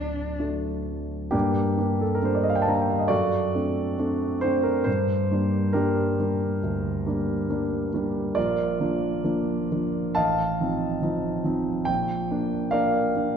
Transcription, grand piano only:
0.00 1.30 D1 soft
0.00 1.29 D2 soft
0.00 0.39 F#3 soft
0.00 0.39 A3 soft
0.00 0.40 D4 soft
0.39 1.30 F#3 soft
0.39 1.30 A3 soft
0.39 1.30 D4 soft
1.31 1.76 G2 medium
1.31 1.77 A#3 medium
1.31 1.77 D4 medium
1.31 2.03 G4 medium
1.78 2.18 G3 soft
1.78 2.19 A#3 soft
1.78 2.19 D4 soft
2.01 2.16 A4 medium
2.15 2.27 A#4 medium
2.23 2.63 G3 soft
2.23 2.63 A#3 soft
2.23 2.63 D4 soft
2.23 2.36 C5 medium
2.35 2.44 D5 medium
2.43 2.51 D#5 medium
2.50 2.57 F5 medium
2.56 2.63 G5 medium
2.62 2.69 A5 medium
2.67 3.07 G3 soft
2.67 3.07 A#3 soft
2.67 3.07 D4 soft
2.67 2.76 A#5 medium
2.75 2.84 A5 medium
2.82 2.92 G5 medium
2.90 3.00 F5 medium
2.99 3.09 D#5 medium
3.08 3.53 F#2 soft
3.08 4.38 F#4 medium
3.08 4.38 A4 medium
3.08 4.41 D5 medium
3.54 3.94 A3 soft
3.54 3.95 C4 soft
3.54 3.95 D4 soft
3.98 4.38 A3 soft
3.98 4.39 C4 soft
3.98 4.39 D4 soft
4.41 4.83 A3 soft
4.41 4.83 C4 soft
4.41 4.83 D4 soft
4.41 4.64 C5 medium
4.63 4.86 A#4 medium
4.84 5.29 G2 medium
4.84 5.74 C5 medium
5.31 5.72 G3 soft
5.31 5.72 A#3 soft
5.31 5.72 D4 soft
5.73 6.16 G3 soft
5.73 6.16 A#3 soft
5.73 6.19 D4 medium
5.73 7.88 G4 medium
5.73 7.92 A#4 medium
6.20 6.59 G3 soft
6.20 6.60 A#3 soft
6.20 6.60 D4 soft
6.63 7.05 D2 soft
7.07 7.46 G3 soft
7.07 7.46 A#3 soft
7.07 7.46 D4 soft
7.50 7.89 G3 soft
7.50 7.89 A#3 soft
7.50 7.90 D4 soft
7.94 8.33 G3 soft
7.94 8.33 A#3 soft
7.94 8.33 D4 soft
8.35 8.79 A#1 soft
8.35 10.13 F4 medium
8.35 10.13 A#4 medium
8.35 10.16 D5 medium
8.80 9.20 F3 soft
8.80 9.20 A#3 soft
8.80 9.21 D4 soft
9.24 9.67 F3 soft
9.24 9.67 A#3 soft
9.24 9.67 D4 soft
9.72 10.13 F3 soft
9.72 10.13 A#3 soft
9.72 10.13 D4 soft
10.15 10.59 A1 soft
10.15 11.83 D#5 medium
10.15 11.83 F5 medium
10.15 11.87 A5 medium
10.60 10.98 F3 soft
10.60 10.98 C4 soft
10.60 10.98 D#4 soft
11.02 11.41 F3 soft
11.02 11.41 C4 soft
11.02 11.41 D#4 soft
11.44 11.84 F3 soft
11.44 11.84 C4 soft
11.44 11.84 D#4 soft
11.85 12.29 A#1 medium
11.85 12.72 G5 medium
12.31 12.69 A#3 soft
12.31 12.70 D4 soft
12.71 13.11 A#3 soft
12.71 13.11 D4 soft
12.71 13.37 A#4 medium
12.71 13.37 D5 medium
12.71 13.37 F5 medium
13.16 13.37 A#3 soft
13.16 13.37 D4 soft

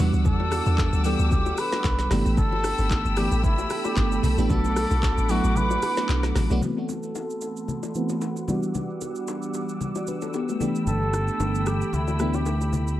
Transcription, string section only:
0.00 2.09 G3 medium
0.00 2.07 F#5 medium
0.00 2.09 D6 medium
0.00 2.09 E6 medium
2.11 6.58 A4 medium
2.11 4.48 G5 medium
2.11 6.58 B5 medium
2.11 4.48 E6 medium
4.50 6.60 F#5 medium
4.50 6.60 D6 medium
6.62 8.46 A4 medium
6.62 10.56 F#5 medium
6.62 8.46 B5 medium
6.62 8.46 C6 medium
8.48 10.58 G3 medium
8.48 10.58 D6 medium
8.48 12.95 E6 medium
10.60 12.97 A4 medium
10.60 12.97 G5 medium
10.60 12.99 B5 medium

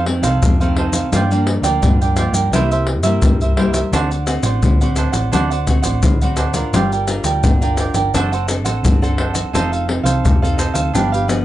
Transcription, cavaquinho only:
0.06 muted cavaquinho stroke soft
0.23 0.58 A4 soft
0.23 0.58 C5 medium
0.23 0.57 F5 medium
0.60 0.77 A4 soft
0.60 0.77 C5 soft
0.60 0.76 F5 soft
0.77 0.93 D#4 soft
0.77 0.94 A4 soft
0.77 0.94 C5 medium
0.77 0.93 F5 soft
0.94 1.11 A4 soft
0.94 1.11 C5 soft
0.94 1.11 F5 soft
1.14 1.29 F4 medium
1.14 1.30 A#4 medium
1.14 1.30 D5 medium
1.14 1.30 G5 medium
1.32 1.46 A#4 soft
1.32 1.47 D5 soft
1.32 1.47 G5 soft
1.47 muted cavaquinho stroke soft
1.63 1.99 A#4 medium
1.63 1.98 D5 medium
1.63 1.98 G5 medium
2.01 2.16 A#4 soft
2.01 2.17 D5 soft
2.01 2.17 G5 soft
2.17 2.33 F4 soft
2.17 2.34 A#4 soft
2.17 2.34 D5 medium
2.17 2.32 G5 medium
2.34 2.52 A#4 soft
2.34 2.51 D5 medium
2.34 2.51 G5 medium
2.53 2.69 E4 medium
2.53 2.70 A#4 medium
2.53 2.70 C5 medium
2.53 2.70 E5 medium
2.71 2.87 A#4 medium
2.71 2.87 C5 medium
2.71 2.87 E5 medium
2.88 muted cavaquinho stroke soft
3.03 3.39 A#4 soft
3.03 3.38 C5 medium
3.03 3.38 E5 medium
3.42 3.56 A#4 soft
3.42 3.57 C5 soft
3.42 3.57 E5 soft
3.57 3.74 E4 soft
3.57 3.73 A#4 soft
3.57 3.73 C5 soft
3.57 3.71 E5 soft
3.72 3.91 A#4 soft
3.72 3.91 C5 soft
3.72 3.90 E5 soft
3.93 4.09 D4 medium
3.93 4.10 C5 medium
3.93 4.10 D5 medium
3.93 4.09 F#5 medium
4.11 4.27 C5 soft
4.11 4.27 D5 soft
4.11 4.27 F#5 soft
4.28 muted cavaquinho stroke soft
4.44 4.79 C5 medium
4.44 4.79 D5 medium
4.44 4.78 F#5 medium
4.81 4.96 C5 soft
4.81 4.97 D5 soft
4.81 4.97 F#5 soft
4.97 5.14 D4 soft
4.97 5.13 C5 soft
4.97 5.13 D5 soft
4.97 5.11 F#5 medium
5.12 5.31 C5 soft
5.12 5.31 D5 medium
5.12 5.30 F#5 medium
5.32 5.49 D4 medium
5.32 5.49 C5 medium
5.32 5.49 D5 medium
5.32 5.49 F#5 medium
5.50 5.66 C5 medium
5.50 5.67 D5 medium
5.50 5.67 F#5 medium
5.67 muted cavaquinho stroke soft
5.82 6.19 C5 medium
5.82 6.19 D5 medium
5.82 6.18 F#5 medium
6.22 6.36 C5 soft
6.22 6.37 D5 soft
6.22 6.38 F#5 soft
6.37 6.54 D4 soft
6.37 6.54 C5 soft
6.37 6.54 D5 soft
6.37 6.52 F#5 medium
6.54 6.72 C5 soft
6.54 6.72 D5 soft
6.54 6.71 F#5 soft
6.74 6.90 F4 medium
6.74 6.90 A#4 medium
6.74 6.91 D5 medium
6.74 6.91 G5 medium
6.93 7.08 A#4 soft
6.93 7.08 D5 soft
6.93 7.08 G5 soft
7.08 muted cavaquinho stroke soft
7.25 7.60 A#4 medium
7.25 7.60 D5 medium
7.25 7.59 G5 medium
7.63 7.79 A#4 soft
7.63 7.79 D5 soft
7.63 7.78 G5 soft
7.78 7.95 F4 soft
7.78 7.95 A#4 soft
7.78 7.94 D5 medium
7.78 7.93 G5 soft
7.95 8.12 A#4 soft
7.95 8.12 D5 medium
7.95 8.12 G5 medium
8.14 8.30 D4 medium
8.14 8.31 A4 medium
8.14 8.31 C5 medium
8.14 8.31 F#5 medium
8.32 8.47 A4 medium
8.32 8.47 C5 medium
8.32 8.47 F#5 medium
8.47 muted cavaquinho stroke soft
8.64 9.00 A4 soft
8.64 9.00 C5 medium
8.64 8.99 F#5 medium
9.02 9.17 A4 soft
9.02 9.18 C5 soft
9.02 9.18 F#5 soft
9.17 9.34 D4 soft
9.17 9.34 A4 soft
9.17 9.33 C5 soft
9.17 9.32 F#5 soft
9.33 9.52 A4 soft
9.33 9.52 C5 soft
9.33 9.51 F#5 soft
9.53 9.70 D#4 medium
9.53 9.70 A4 medium
9.53 9.71 C5 medium
9.53 9.71 F5 medium
9.72 9.87 A4 soft
9.72 9.87 C5 soft
9.72 9.88 F5 soft
9.88 muted cavaquinho stroke soft
10.03 10.40 A4 medium
10.03 10.40 C5 medium
10.03 10.39 F5 medium
10.42 10.56 A4 soft
10.42 10.57 C5 soft
10.42 10.58 F5 soft
10.57 10.74 D#4 soft
10.57 10.74 A4 soft
10.57 10.73 C5 medium
10.57 10.72 F5 medium
10.74 10.92 A4 soft
10.74 10.92 C5 medium
10.74 10.91 F5 medium
10.93 11.10 D4 medium
10.93 11.11 G4 medium
10.93 11.11 B4 medium
10.93 11.11 F5 medium
11.12 11.27 G4 soft
11.12 11.28 B4 medium
11.12 11.28 F5 medium
11.28 muted cavaquinho stroke soft

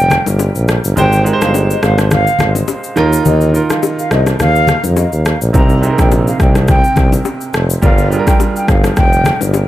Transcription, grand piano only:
0.00 0.99 G3 medium
0.00 0.98 D4 medium
0.00 0.99 F4 medium
0.00 0.99 A#4 medium
0.96 1.16 G#3 medium
0.96 1.16 D#4 medium
0.96 1.16 G4 medium
0.96 1.17 C5 medium
1.24 1.98 G#3 medium
1.24 1.99 D#4 medium
1.24 1.99 G4 medium
1.24 1.33 A#4 medium
1.33 2.03 C5 medium
2.96 3.43 D#3 medium
2.96 3.44 D#4 medium
2.96 3.44 F4 medium
2.96 3.44 A#4 loud
3.53 4.27 D#3 medium
3.53 4.28 D#4 medium
3.53 4.28 F4 medium
3.53 4.28 A#4 medium
5.53 5.73 C3 medium
5.53 5.73 C4 medium
5.53 5.73 D#4 medium
5.53 5.74 A#4 medium
5.82 6.56 C3 medium
5.82 6.56 C4 medium
5.82 6.57 D#4 medium
5.82 5.91 G#4 medium
5.91 6.60 A#4 medium
7.82 8.01 G3 medium
7.82 8.02 D4 medium
7.82 8.02 F4 medium
7.82 8.03 A#4 medium
8.10 8.84 G3 medium
8.10 8.85 D4 medium
8.10 8.85 F4 medium
8.10 8.19 G#4 medium
8.19 8.89 A#4 medium

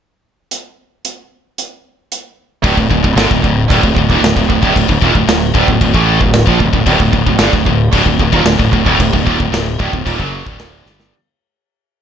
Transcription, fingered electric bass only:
2.64 2.76 D1 loud
2.77 2.89 D1 medium
2.90 3.02 D1 medium
3.04 3.16 D1 medium
3.16 3.28 G1 loud
3.31 3.42 D1 medium
3.44 3.68 D1 medium
3.70 3.82 D1 loud
3.83 3.95 D1 medium
3.96 4.08 D1 medium
4.10 4.21 D#1 loud
4.21 4.34 D1 medium
4.36 4.48 D1 medium
4.50 4.61 D1 medium
4.63 4.74 D1 loud
4.76 4.88 D1 medium
4.89 5.01 D1 medium
5.02 5.14 D#1 medium
5.15 5.27 D1 medium
5.27 5.52 D1 medium
5.55 5.67 D1 medium
5.68 5.80 D1 medium
5.81 5.93 D1 medium
5.94 6.19 A1 loud
6.21 6.45 D1 medium
6.47 6.59 A#1 loud
6.60 6.72 D1 medium
6.73 6.85 D1 medium
6.86 6.99 D1 loud
7.00 7.12 D1 medium
7.13 7.25 D1 medium
7.26 7.38 D1 medium
7.39 7.52 G1 medium
7.53 7.65 D1 medium
7.67 7.91 D1 medium
7.93 8.05 D1 loud
8.06 8.18 D1 medium
8.19 8.32 D1 medium
8.33 8.44 D#1 loud
8.45 8.58 D1 medium
8.59 8.72 D1 medium
8.73 8.85 D1 medium
8.86 8.98 D1 medium
8.99 9.12 D1 medium
9.14 9.25 D1 medium
9.27 9.39 D#1 medium
9.40 9.51 D1 medium
9.52 9.77 D1 medium
9.80 9.92 D1 medium
9.93 10.05 D1 medium
10.06 10.18 D#1 loud
10.19 10.44 F#1 loud
10.46 10.83 D1 loud
10.86 11.11 G1 loud

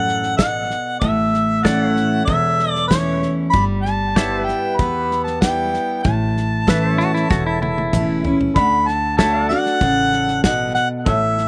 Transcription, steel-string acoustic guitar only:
0.00 0.35 F#2 medium
0.39 0.98 B2 medium
1.01 2.21 A2 medium
1.64 2.24 E3 soft
1.64 2.24 A3 medium
1.64 2.25 C#4 medium
1.64 2.25 E4 medium
2.27 3.47 E2 medium
2.91 3.50 E3 soft
2.91 3.51 A3 medium
2.91 3.51 C#4 medium
2.91 3.51 E4 medium
3.53 4.15 G3 medium
4.16 4.76 G3 medium
4.16 4.76 B3 medium
4.16 4.77 E4 medium
4.79 5.41 B3 medium
5.42 6.01 G3 medium
5.42 6.02 B3 medium
5.42 6.02 E4 medium
6.04 7.24 A2 medium
6.67 7.27 E3 medium
6.67 7.27 A3 medium
6.67 7.28 C#4 medium
6.67 7.28 E4 medium
7.30 8.49 E2 medium
7.93 8.23 E3 medium
7.93 8.23 A3 medium
7.93 8.24 C#4 medium
7.93 8.23 E4 medium
8.24 8.56 C#4 soft
8.24 8.54 E4 medium
8.57 9.18 D3 medium
9.19 9.49 D3 medium
9.19 9.49 A3 medium
9.19 9.49 D4 medium
9.19 9.49 F#4 medium
9.50 9.81 D4 soft
9.50 9.80 F#4 medium
9.83 10.41 C#3 medium
10.45 11.04 B2 medium
11.07 11.48 A2 medium

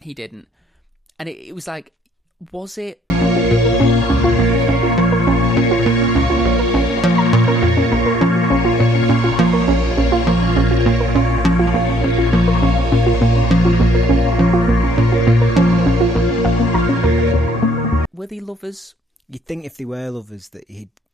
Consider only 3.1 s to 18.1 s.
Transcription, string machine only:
3.10 17.33 A#2 medium
3.10 17.33 A#3 medium
3.10 17.33 F4 medium
3.10 18.05 C#5 medium
17.33 18.05 D#3 medium
17.77 18.05 A#3 medium
17.95 18.05 F#4 medium
17.95 18.05 D#5 medium

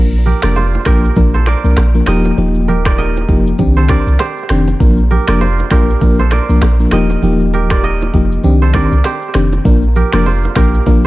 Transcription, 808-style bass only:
0.00 0.34 A#1 loud
0.43 0.78 F1 medium
0.86 1.10 A#1 medium
1.16 1.55 A#1 medium
1.64 1.74 C2 medium
1.77 2.01 A#1 medium
2.07 2.32 D#1 loud
2.38 3.25 D#1 loud
3.29 3.53 F1 medium
3.59 3.97 C2 loud
4.07 4.17 C2 medium
4.50 4.74 F1 medium
4.80 5.19 A#1 loud
5.28 5.63 F1 medium
5.71 5.95 A#1 medium
6.01 6.40 A#1 medium
6.49 6.59 C2 medium
6.62 6.86 A#1 medium
6.92 7.16 D#1 loud
7.23 8.10 D#1 loud
8.14 8.38 F1 medium
8.44 8.82 C2 loud
8.92 9.02 C2 medium
9.35 9.59 F1 medium
9.65 10.04 A#1 loud
10.13 10.48 F1 medium
10.56 10.80 A#1 medium
10.87 11.06 A#1 loud

